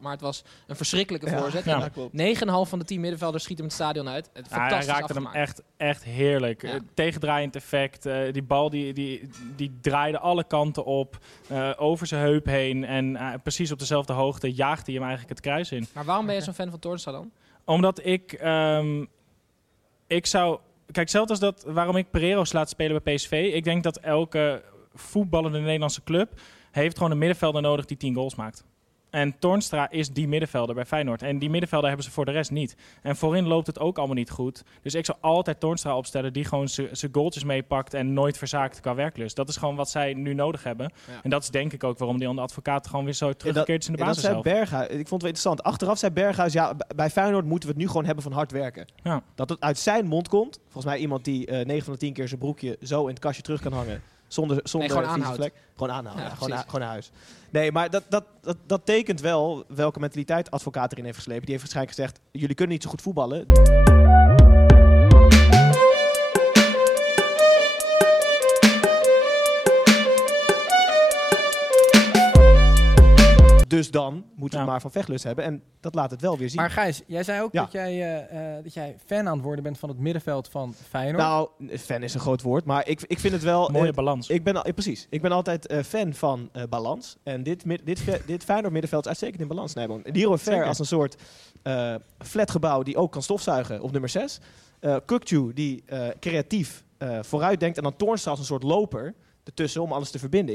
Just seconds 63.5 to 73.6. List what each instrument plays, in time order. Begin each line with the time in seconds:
Already playing: 808-style bass G1, violin section C5
63.56 closed hi-hat
63.66 808-style bass F#1, violin section D5, closed hi-hat
63.77 808-style bass G1
63.87 808-style bass D2, cross-stick, closed hi-hat
64.08 violin section F#5
64.28 808-style bass D3, violin section D#5
64.39 808-style bass D2, kick
64.49 violin section D5
64.70 808-style bass D2, kick, cross-stick
65.01 808-style bass A2
65.11 808-style bass D2, violin section C5, kick
65.32 violin section D5, snare, clap
65.53 808-style bass D3, violin section F#5, cross-stick, snare
65.73 violin section C5, closed hi-hat
65.94 violin section D5
66.15 closed hi-hat
66.35 violin section C5, cross-stick, closed hi-hat
66.56 violin section D5, snare, clap
66.77 violin section C5
66.87 closed hi-hat
66.97 violin section D5, closed hi-hat
67.18 cross-stick, closed hi-hat
67.39 violin section D#5, closed hi-hat
67.59 violin section D5
67.80 violin section D#5, closed hi-hat
68.01 cross-stick, closed hi-hat
68.22 violin section D5, closed hi-hat
68.42 violin section C5, closed hi-hat
68.49 closed hi-hat
68.56 closed hi-hat
68.63 violin section D5, snare, clap
68.83 violin section D#5, cross-stick, closed hi-hat
69.04 violin section C5, closed hi-hat
69.25 violin section D5
69.46 closed hi-hat
69.66 violin section C5, cross-stick, closed hi-hat
69.87 violin section D5, snare, clap
70.08 violin section C5
70.18 closed hi-hat
70.28 violin section D5, closed hi-hat
70.49 cross-stick, closed hi-hat
70.70 violin section F#5, closed hi-hat
70.90 violin section D#5
71.11 violin section D5, closed hi-hat
71.32 cross-stick, closed hi-hat
71.53 closed hi-hat
71.73 violin section C5, closed hi-hat
71.78 closed hi-hat
71.84 closed hi-hat
71.89 closed hi-hat
71.94 violin section D5, snare, clap
72.15 violin section F#5, cross-stick, snare, open hi-hat
72.35 808-style bass G1, violin section C5, kick, closed hi-hat
72.56 violin section D5
72.77 808-style bass A1, closed hi-hat
72.87 808-style bass G1
72.97 808-style bass G1, violin section C5, kick, cross-stick, closed hi-hat
73.18 violin section D5, snare, clap
73.39 808-style bass G1, violin section C5, kick
73.49 closed hi-hat
73.59 violin section D5, closed hi-hat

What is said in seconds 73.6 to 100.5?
Dus dan moeten we maar van vechtlust hebben. En dat laat het wel weer zien. Maar Gijs, jij zei ook Ja. dat, jij, eh, eh, dat jij fan aan het worden bent van het middenveld van Feyenoord. nou, fan is een groot woord. Maar ik, ik vind het wel... Mooie balans. Ik ben, al- eh, precies. Ik ben altijd eh, fan van eh, balans. En dit, dit, dit Feyenoord middenveld is uitstekend in balans. Nee, Hero Fair Zeker. als een soort eh flatgebouw die ook kan stofzuigen op nummer 6. Eh Kukcu die eh, creatief eh, vooruit denkt. En dan Toornstra als een soort loper ertussen om alles te verbinden.